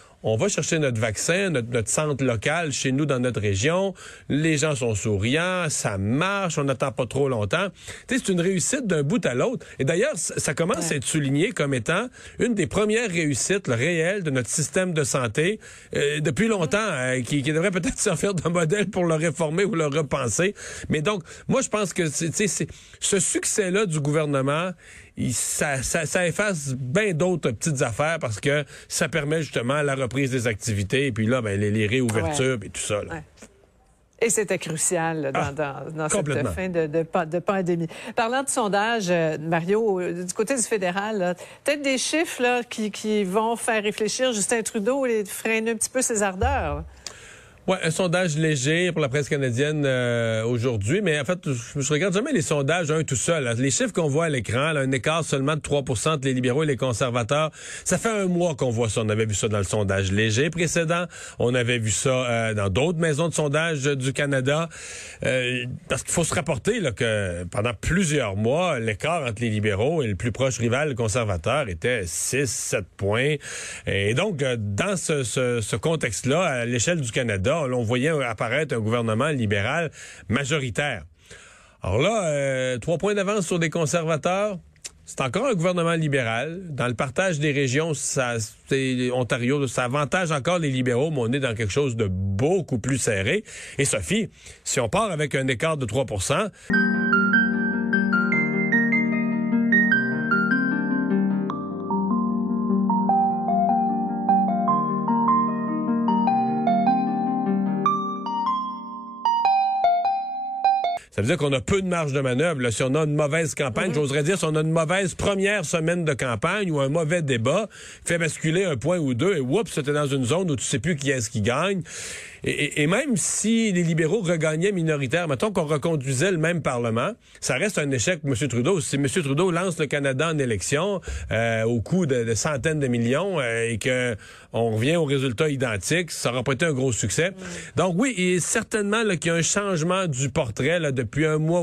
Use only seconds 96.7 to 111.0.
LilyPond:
<<
  \new Staff \with { instrumentName = "Synth bell" } { \time 4/4 \key g \minor \tempo 4 = 151 g'''4 f'''8 g'''4. g'''8 f'''8 | c''''4 bes'''8 c''''2 bes'''8 | g'''4 f'''8 g'''2~ g'''8 | d'''4 bes''8 c'''2 bes''8 |
g''4 f''8 g''4. g''8 f''8 | c'''4 bes''8 c'''2 bes''8 | g''4 f''8 g''2~ g''8 | d'''4 bes''8 c'''2 bes''8 |
g''4 f''8 g''4. g''8 f''8 | }
  \new Staff \with { instrumentName = "Harp" } { \clef bass \time 4/4 \key g \minor <g, f g bes d'>8 f8 g8 bes8 d'8 bes8 g8 f8 | ees8 g8 bes8 ees'8 ees''8 ees'8 bes8 g8 | c8 ees8 g8 c'8 d'8 c'8 g8 ees8 | g,8 f8 g8 bes8 d'8 bes8 g8 f8 |
g,8 f8 g8 bes8 d'8 bes8 g8 f8 | ees8 g8 bes8 ees'8 ees''8 ees'8 bes8 g8 | c8 ees8 g8 c'8 d'8 c'8 g8 ees8 | r1 |
r1 | }
>>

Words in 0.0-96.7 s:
on va chercher notre vaccin, notre, notre centre local chez nous dans notre région. Les gens sont souriants, ça marche, on n'attend pas trop longtemps. C'est une réussite d'un bout à l'autre. Et d'ailleurs, ça commence à être souligné comme étant une des premières réussites là, réelles de notre système de santé euh, depuis longtemps, euh, qui, qui devrait peut-être servir de modèle pour le réformer ou le repenser. Mais donc, moi, je pense que c'est ce succès-là du gouvernement, il- ça, ça, ça efface bien d'autres petites affaires parce que ça permet justement la reprise des activités et puis là, ben, les, les réouvertures et tout ça. là. Ouais. Et c'était crucial là, dans, Ah, dans, dans cette fin de, de, de pandémie. Parlant de sondage, euh, Mario, euh, du côté du fédéral, peut-être des chiffres là, qui, qui vont faire réfléchir Justin Trudeau et freiner un petit peu ses ardeurs. Ouais, un sondage léger pour la presse canadienne euh, aujourd'hui, mais en fait, je, je regarde jamais les sondages un tout seul. Les chiffres qu'on voit à l'écran, un écart seulement de 3% entre les libéraux et les conservateurs, ça fait un mois qu'on voit ça. On avait vu ça dans le sondage léger précédent, on avait vu ça euh, dans d'autres maisons de sondage du Canada, Euh, parce qu'il faut se rapporter là, que pendant plusieurs mois, l'écart entre les libéraux et le plus proche rival, le conservateur, était 6-7 points. Et donc, euh, dans ce, ce- ce contexte-là, à l'échelle du Canada, on voyait apparaître un gouvernement libéral majoritaire. Alors là, euh, trois points d'avance sur des conservateurs, c'est encore un gouvernement libéral. Dans le partage des régions, ça, Ontario, ça avantage encore les libéraux, mais on est dans quelque chose de beaucoup plus serré. Et Sophie, si on part avec un écart de 3 ça